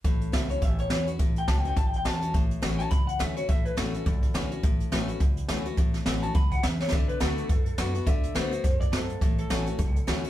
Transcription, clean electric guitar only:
0.34 0.50 E5 medium
0.50 0.63 C#5 medium
0.63 0.79 E5 loud
0.80 0.91 C#5 medium
0.92 1.08 C#5 medium
1.38 1.48 G5 medium
1.48 1.58 A5 medium
1.58 1.67 G5 medium
1.68 1.77 G5 medium
1.77 1.87 A5 medium
1.87 1.95 G5 medium
1.96 2.05 G5 medium
2.06 2.15 A5 medium
2.16 2.34 A5 loud
2.79 2.90 A5 loud
2.91 3.07 B5 medium
3.07 3.19 F#5 medium
3.20 3.36 E5 medium
3.37 3.48 C#5 medium
3.49 3.65 E5 loud
3.65 3.77 B4 medium
3.77 4.33 A4 medium
6.23 6.34 A5 loud
6.35 6.51 B5 medium
6.52 6.64 F#5 medium
6.64 6.80 E5 medium
6.81 6.92 C#5 medium
6.92 7.09 E5 medium
7.08 7.20 B4 medium
7.21 7.77 A4 loud
8.07 8.35 E5 loud
8.36 8.80 C5 medium
8.81 8.92 D5 loud
8.93 9.37 A4 medium
9.39 10.22 A4 medium

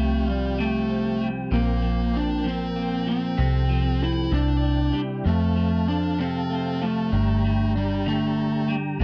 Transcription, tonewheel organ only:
0.00 4.28 F3 medium
0.00 3.35 C4 medium
0.00 1.50 G4 medium
0.00 4.28 G5 medium
1.52 3.37 A#4 medium
3.39 5.24 C4 medium
3.39 4.31 A4 medium
4.34 5.26 E4 medium
4.34 5.26 D5 medium
4.34 5.26 G5 medium
5.26 7.11 C4 medium
5.26 7.11 A4 medium
5.26 7.11 F5 medium
5.26 7.11 A5 medium
7.13 8.98 D4 medium
7.13 8.98 G4 medium
7.13 8.98 G5 medium
7.13 8.98 A#5 medium
9.00 9.04 C4 medium
9.00 9.04 F5 medium
9.00 9.04 A5 medium

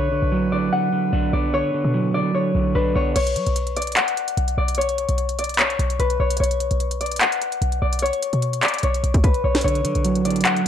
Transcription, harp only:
0.00 1.56 B4 medium
0.00 0.58 C#5 medium
0.52 1.33 D5 medium
0.73 2.33 F#5 medium
1.33 1.60 D5 medium
1.54 2.20 C#5 loud
2.14 2.41 D5 medium
2.35 2.95 C#5 medium
2.75 4.80 B4 medium
2.95 3.15 C#5 medium
3.16 3.83 C#5 loud
3.77 4.57 D5 medium
3.97 5.57 F#5 medium
4.58 4.84 D5 medium
4.78 5.45 C#5 loud
5.39 5.65 D5 medium
5.59 6.19 C#5 medium
6.00 8.04 B4 medium
6.20 6.40 C#5 medium
6.40 7.07 C#5 medium
7.01 7.81 D5 medium
7.21 8.82 F#5 medium
7.82 8.08 D5 medium
8.02 8.69 C#5 loud
8.63 8.89 D5 medium
8.83 9.44 C#5 medium
9.24 10.68 B4 medium
9.44 9.64 C#5 medium
9.64 10.31 C#5 loud
10.25 10.68 D5 medium
10.45 10.68 F#5 medium

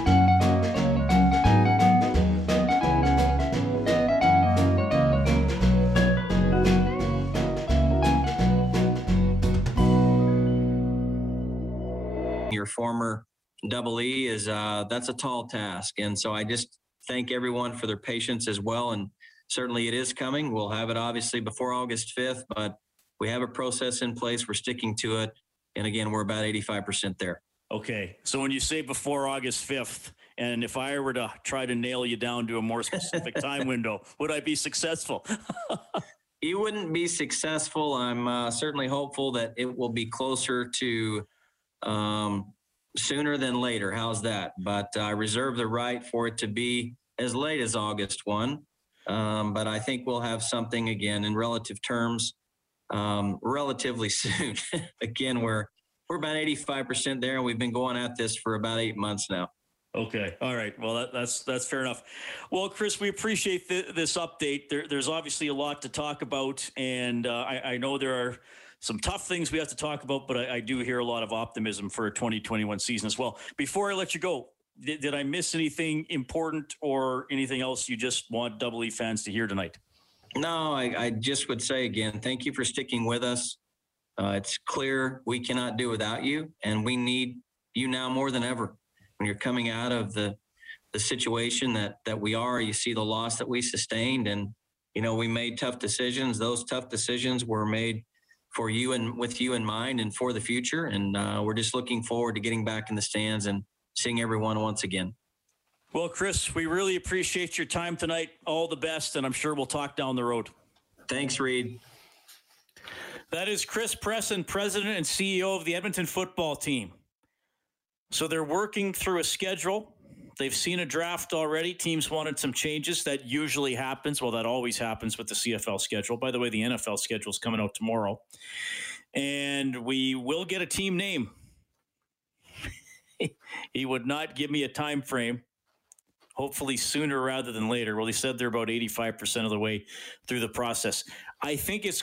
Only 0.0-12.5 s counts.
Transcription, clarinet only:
0.06 0.26 C#4 medium
0.29 0.40 C#4 medium
0.41 0.73 A#3 medium
0.76 0.96 F#3 medium
0.98 1.09 G#3 medium
1.11 1.31 C#4 medium
1.32 1.44 C#4 medium
1.45 1.65 D#4 medium
1.66 1.78 C#4 medium
1.81 2.00 B3 medium
2.02 2.08 B3 medium
2.49 2.70 B3 medium
2.69 2.80 C#4 medium
2.81 3.04 E4 medium
3.03 3.38 C#4 medium
3.39 3.51 C#4 medium
3.87 4.10 B3 medium
4.09 4.22 C#4 medium
4.22 4.42 C#4 loud
4.45 4.76 A#3 medium
4.78 4.90 G#3 medium
4.92 5.12 A#3 medium
5.14 5.25 G#3 medium
5.26 5.46 F#3 medium
5.49 6.23 F#3 medium
6.23 6.61 F3 medium

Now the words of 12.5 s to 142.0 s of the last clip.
your former double E is uh, that's a tall task. And so I just thank everyone for their patience as well. And certainly it is coming. We'll have it obviously before August 5th, but we have a process in place. We're sticking to it. And again, we're about 85% there. Okay. So when you say before August 5th, and if I were to try to nail you down to a more specific time window, would I be successful? you wouldn't be successful. I'm uh, certainly hopeful that it will be closer to um, sooner than later. How's that? But I reserve the right for it to be as late as August 1. Um, but I think we'll have something again in relative terms um, relatively soon. again, we're we're about 85% there, and we've been going at this for about eight months now. Okay. All right. Well, that, that's that's fair enough. Well, Chris, we appreciate the, this update. There, there's obviously a lot to talk about, and uh, I, I know there are some tough things we have to talk about, but I, I, do hear a lot of optimism for a 2021 season as well. Before I let you go, did, did I miss anything important or anything else you just want Double E fans to hear tonight? No, I, I just would say again, thank you for sticking with us. Uh, it's clear we cannot do without you, and we need you now more than ever. When you're coming out of the the situation that that we are, you see the loss that we sustained, and you know we made tough decisions. Those tough decisions were made for you and with you in mind and for the future. And uh, we're just looking forward to getting back in the stands and seeing everyone once again. Well, Chris, we really appreciate your time tonight. All the best, and I'm sure we'll talk down the road. Thanks, Reid. That is Chris Presson, president and CEO of the Edmonton football team. So they're working through a schedule They've seen a draft already. Teams wanted some changes. That usually happens. Well, that always happens with the CFL schedule. By the way, the NFL schedule is coming out tomorrow. And we will get a team name. he would not give me a time frame. Hopefully sooner rather than later. Well, he said they're about 85% of the way through the process. I think it's